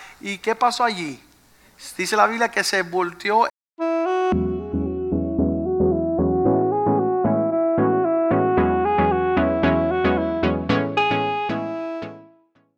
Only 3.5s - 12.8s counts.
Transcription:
3.80 E4
4.06 F#4
4.32 E2 F#3 G#3 B3 C#4
4.59 G#4
4.73 E2 F#3 G#3 B3 C#4
4.86 F#4
5.12 E2 F#3 G#3 B3 C#4 E4
5.38 E2 F#3 G#3 B3 C#4 E4
5.66 F#4
5.80 E2 F#3 G#3 B3 C#4
5.92 E4
6.18 E2 F#3 G#3 B3 C#4 F#4
6.45 A2 E3 G#3 B3 C#4
6.72 G#4
6.86 A2 E3 G#3 B3 C#4
6.99 F#4
7.24 A2 E3 G#3 B3 C#4 E4
7.52 E4
7.78 A2 E3 G#3 B3 C#4 F#4
8.05 E4
8.31 A2 E3 G#3 B3 C#4 F#4
8.57 E2 F#3 G#3 B3 C#4
8.85 G#4
8.98 E2 F#3 G#3 B3 C#4
9.11 F#4
9.36 E2 F#3 G#3 B3 C#4 E4
9.63 E2 F#3 G#3 B3 C#4 E4
9.91 F#4
10.04 E2 F#3 G#3 B3 C#4
10.18 E4
10.43 E2 F#3 G#3 B3 C#4
10.69 A2 E3 G#3 B3 C#4
10.97 G#4
11.10 A2 E3 G#3 B3 C#4
11.49 A2 E3 G#3 B3 C#4 E4
12.02 A2 E3 G#3 B3 C#4
12.55 A2 E3 G#3 B3 C#4

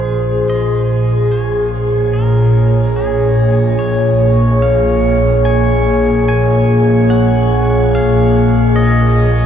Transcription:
Already playing: A#1 A#2 F3 G#4 C5
0.50 A#1 D#5
1.32 A#3 C#5
1.57 C#5
2.13 A#4
2.96 G#4
3.79 C#5
4.62 F5
5.45 G#5
6.29 G#5
7.10 F#5
7.95 F5
8.35 D#5
8.76 D#5

